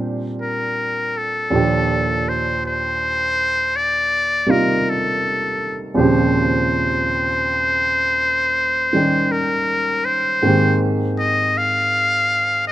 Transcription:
0, 0, Header, 1, 3, 480
1, 0, Start_track
1, 0, Tempo, 1115242
1, 653, Time_signature, 4, 2, 24, 8
1, 5473, End_track
2, 0, Start_track
2, 0, Title_t, "Muted trumpet"
2, 0, Program_c, 0, 59
2, 181, Note_on_c, 0, 70, 59
2, 505, Note_on_c, 0, 69, 68
2, 512, Note_off_c, 0, 70, 0
2, 986, Note_on_c, 0, 72, 68
2, 992, Note_off_c, 0, 69, 0
2, 1140, Note_off_c, 0, 72, 0
2, 1144, Note_on_c, 0, 72, 80
2, 1619, Note_on_c, 0, 74, 81
2, 1626, Note_off_c, 0, 72, 0
2, 1939, Note_on_c, 0, 70, 66
2, 1946, Note_off_c, 0, 74, 0
2, 2106, Note_on_c, 0, 69, 63
2, 2113, Note_off_c, 0, 70, 0
2, 2497, Note_off_c, 0, 69, 0
2, 2574, Note_on_c, 0, 72, 76
2, 4010, Note_on_c, 0, 70, 75
2, 4017, Note_off_c, 0, 72, 0
2, 4326, Note_on_c, 0, 72, 80
2, 4332, Note_off_c, 0, 70, 0
2, 4653, Note_off_c, 0, 72, 0
2, 4815, Note_on_c, 0, 75, 78
2, 4983, Note_on_c, 0, 77, 90
2, 4990, Note_off_c, 0, 75, 0
2, 5454, Note_off_c, 0, 77, 0
2, 5457, Note_on_c, 0, 75, 84
2, 5473, Note_off_c, 0, 75, 0
2, 5473, End_track
3, 0, Start_track
3, 0, Title_t, "Grand piano"
3, 0, Program_c, 1, 0
3, 0, Control_c, 1, 64, 127
3, 0, Note_on_c, 1, 46, 47
3, 0, Note_on_c, 1, 55, 48
3, 0, Note_on_c, 1, 60, 47
3, 0, Note_on_c, 1, 62, 46
3, 0, Note_on_c, 1, 67, 52
3, 643, Note_off_c, 1, 46, 0
3, 647, Note_on_c, 1, 39, 44
3, 649, Note_off_c, 1, 55, 0
3, 649, Note_on_c, 1, 46, 40
3, 654, Note_off_c, 1, 60, 0
3, 655, Note_off_c, 1, 62, 0
3, 655, Note_on_c, 1, 53, 37
3, 659, Control_c, 1, 64, 0
3, 661, Note_on_c, 1, 62, 44
3, 663, Note_off_c, 1, 67, 0
3, 669, Note_on_c, 1, 67, 49
3, 721, Control_c, 1, 64, 127
3, 1921, Note_on_c, 1, 48, 35
3, 1922, Note_on_c, 1, 55, 32
3, 1928, Note_on_c, 1, 58, 32
3, 1933, Note_on_c, 1, 63, 34
3, 1933, Note_on_c, 1, 65, 43
3, 2552, Note_off_c, 1, 39, 0
3, 2556, Note_off_c, 1, 46, 0
3, 2558, Note_off_c, 1, 53, 0
3, 2558, Note_on_c, 1, 39, 45
3, 2562, Note_on_c, 1, 46, 43
3, 2564, Note_on_c, 1, 53, 47
3, 2565, Note_off_c, 1, 48, 0
3, 2565, Note_off_c, 1, 55, 0
3, 2568, Note_off_c, 1, 58, 0
3, 2570, Note_off_c, 1, 63, 0
3, 2570, Note_off_c, 1, 65, 0
3, 2570, Note_on_c, 1, 60, 40
3, 2571, Note_off_c, 1, 62, 0
3, 2572, Control_c, 1, 64, 0
3, 2572, Note_on_c, 1, 49, 44
3, 2574, Note_off_c, 1, 67, 0
3, 2581, Note_on_c, 1, 67, 55
3, 2639, Control_c, 1, 64, 127
3, 3843, Note_on_c, 1, 51, 34
3, 3847, Note_on_c, 1, 55, 29
3, 3851, Note_on_c, 1, 61, 31
3, 3853, Note_off_c, 1, 67, 0
3, 3855, Note_on_c, 1, 63, 30
3, 3859, Note_on_c, 1, 67, 36
3, 4483, Note_off_c, 1, 51, 0
3, 4486, Note_off_c, 1, 39, 0
3, 4486, Note_on_c, 1, 44, 43
3, 4488, Note_off_c, 1, 46, 0
3, 4489, Note_off_c, 1, 53, 0
3, 4489, Note_on_c, 1, 51, 39
3, 4491, Note_off_c, 1, 55, 0
3, 4492, Note_off_c, 1, 60, 0
3, 4493, Note_off_c, 1, 49, 0
3, 4494, Note_off_c, 1, 61, 0
3, 4495, Control_c, 1, 64, 0
3, 4496, Note_off_c, 1, 63, 0
3, 4497, Note_on_c, 1, 58, 39
3, 4498, Note_off_c, 1, 67, 0
3, 4499, Note_on_c, 1, 60, 40
3, 4507, Note_on_c, 1, 67, 43
3, 4575, Control_c, 1, 64, 127
3, 5473, Note_off_c, 1, 44, 0
3, 5473, Note_off_c, 1, 51, 0
3, 5473, Note_off_c, 1, 58, 0
3, 5473, Note_off_c, 1, 60, 0
3, 5473, Note_off_c, 1, 67, 0
3, 5473, End_track
0, 0, End_of_file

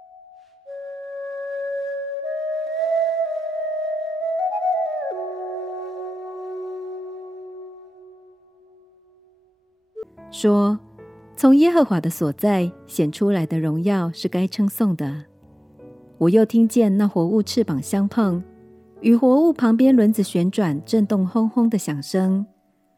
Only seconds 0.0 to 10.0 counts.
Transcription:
0, 0, Header, 1, 2, 480
1, 0, Start_track
1, 0, Tempo, 500000
1, 9629, End_track
2, 0, Start_track
2, 0, Title_t, "Alto flute"
2, 0, Program_c, 0, 73
2, 635, Note_on_c, 0, 73, 80
2, 2102, Note_off_c, 0, 73, 0
2, 2140, Note_on_c, 0, 75, 76
2, 2562, Note_on_c, 0, 76, 86
2, 2576, Note_off_c, 0, 75, 0
2, 3120, Note_on_c, 0, 75, 79
2, 3134, Note_off_c, 0, 76, 0
2, 4041, Note_on_c, 0, 76, 69
2, 4055, Note_off_c, 0, 75, 0
2, 4213, Note_on_c, 0, 78, 72
2, 4228, Note_off_c, 0, 76, 0
2, 4317, Note_off_c, 0, 78, 0
2, 4323, Note_on_c, 0, 80, 76
2, 4411, Note_off_c, 0, 80, 0
2, 4417, Note_on_c, 0, 78, 75
2, 4536, Note_on_c, 0, 76, 74
2, 4550, Note_off_c, 0, 78, 0
2, 4660, Note_on_c, 0, 75, 81
2, 4674, Note_off_c, 0, 76, 0
2, 4778, Note_on_c, 0, 73, 76
2, 4792, Note_off_c, 0, 75, 0
2, 4905, Note_on_c, 0, 66, 73
2, 4920, Note_off_c, 0, 73, 0
2, 7664, Note_off_c, 0, 66, 0
2, 9558, Note_on_c, 0, 69, 64
2, 9629, Note_off_c, 0, 69, 0
2, 9629, End_track
0, 0, End_of_file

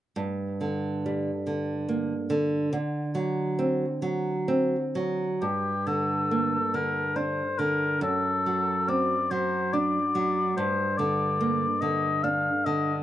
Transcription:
0, 0, Header, 1, 3, 480
1, 0, Start_track
1, 0, Key_signature, -2, "minor"
1, 0, Tempo, 891530
1, 85, Time_signature, 3, 2, 24, 8
1, 563, Tempo, 842697
1, 2003, Tempo, 909091
1, 3443, Tempo, 862069
1, 4883, Tempo, 836820
1, 7258, End_track
2, 0, Start_track
2, 0, Title_t, "Oboe"
2, 0, Program_c, 0, 68
2, 2973, Note_on_c, 0, 67, 40
2, 3216, Note_on_c, 0, 69, 44
2, 3224, Note_off_c, 0, 67, 0
2, 3690, Note_on_c, 0, 70, 41
2, 3698, Note_off_c, 0, 69, 0
2, 3922, Note_on_c, 0, 72, 41
2, 3931, Note_off_c, 0, 70, 0
2, 4157, Note_on_c, 0, 70, 42
2, 4165, Note_off_c, 0, 72, 0
2, 4398, Note_off_c, 0, 70, 0
2, 4402, Note_on_c, 0, 69, 44
2, 4884, Note_on_c, 0, 74, 42
2, 4892, Note_off_c, 0, 69, 0
2, 5126, Note_on_c, 0, 72, 47
2, 5134, Note_off_c, 0, 74, 0
2, 5367, Note_on_c, 0, 74, 44
2, 5375, Note_off_c, 0, 72, 0
2, 5843, Note_off_c, 0, 74, 0
2, 5847, Note_on_c, 0, 72, 47
2, 6080, Note_on_c, 0, 74, 41
2, 6089, Note_off_c, 0, 72, 0
2, 6558, Note_on_c, 0, 75, 50
2, 6567, Note_off_c, 0, 74, 0
2, 6801, Note_on_c, 0, 77, 47
2, 6810, Note_off_c, 0, 75, 0
2, 7042, Note_on_c, 0, 75, 44
2, 7050, Note_off_c, 0, 77, 0
2, 7212, Note_off_c, 0, 75, 0
2, 7258, End_track
3, 0, Start_track
3, 0, Title_t, "Nylon-string guitar"
3, 0, Program_c, 1, 24
3, 86, Note_on_c, 1, 43, 32
3, 327, Note_on_c, 1, 50, 25
3, 570, Note_on_c, 1, 55, 27
3, 708, Note_off_c, 1, 50, 0
3, 803, Note_on_c, 1, 50, 27
3, 948, Note_off_c, 1, 55, 0
3, 1041, Note_on_c, 1, 58, 28
3, 1181, Note_off_c, 1, 50, 0
3, 1277, Note_on_c, 1, 50, 29
3, 1420, Note_off_c, 1, 58, 0
3, 1493, Note_off_c, 1, 43, 0
3, 1514, Note_off_c, 1, 50, 0
3, 1520, Note_on_c, 1, 50, 37
3, 1760, Note_on_c, 1, 54, 30
3, 2010, Note_on_c, 1, 60, 31
3, 2146, Note_off_c, 1, 54, 0
3, 2239, Note_on_c, 1, 54, 35
3, 2386, Note_off_c, 1, 60, 0
3, 2482, Note_on_c, 1, 60, 35
3, 2626, Note_off_c, 1, 54, 0
3, 2731, Note_on_c, 1, 54, 33
3, 2879, Note_off_c, 1, 60, 0
3, 2955, Note_off_c, 1, 50, 0
3, 2976, Note_off_c, 1, 54, 0
3, 2976, Note_on_c, 1, 43, 33
3, 3214, Note_on_c, 1, 50, 25
3, 3450, Note_on_c, 1, 58, 25
3, 3591, Note_off_c, 1, 50, 0
3, 3688, Note_on_c, 1, 50, 28
3, 3828, Note_off_c, 1, 58, 0
3, 3920, Note_on_c, 1, 62, 27
3, 4062, Note_off_c, 1, 50, 0
3, 4160, Note_on_c, 1, 50, 26
3, 4301, Note_off_c, 1, 62, 0
3, 4377, Note_off_c, 1, 43, 0
3, 4395, Note_on_c, 1, 42, 36
3, 4400, Note_off_c, 1, 50, 0
3, 4647, Note_on_c, 1, 54, 25
3, 4881, Note_on_c, 1, 60, 26
3, 5033, Note_off_c, 1, 54, 0
3, 5125, Note_on_c, 1, 54, 29
3, 5272, Note_off_c, 1, 60, 0
3, 5369, Note_on_c, 1, 62, 28
3, 5511, Note_off_c, 1, 54, 0
3, 5607, Note_on_c, 1, 54, 27
3, 5751, Note_off_c, 1, 62, 0
3, 5823, Note_off_c, 1, 42, 0
3, 5846, Note_off_c, 1, 54, 0
3, 5851, Note_on_c, 1, 43, 35
3, 6088, Note_on_c, 1, 50, 27
3, 6327, Note_on_c, 1, 58, 29
3, 6465, Note_off_c, 1, 50, 0
3, 6564, Note_on_c, 1, 50, 28
3, 6707, Note_off_c, 1, 58, 0
3, 6805, Note_on_c, 1, 62, 29
3, 6947, Note_off_c, 1, 50, 0
3, 7048, Note_on_c, 1, 50, 32
3, 7189, Note_off_c, 1, 62, 0
3, 7258, Note_off_c, 1, 43, 0
3, 7258, Note_off_c, 1, 50, 0
3, 7258, End_track
0, 0, End_of_file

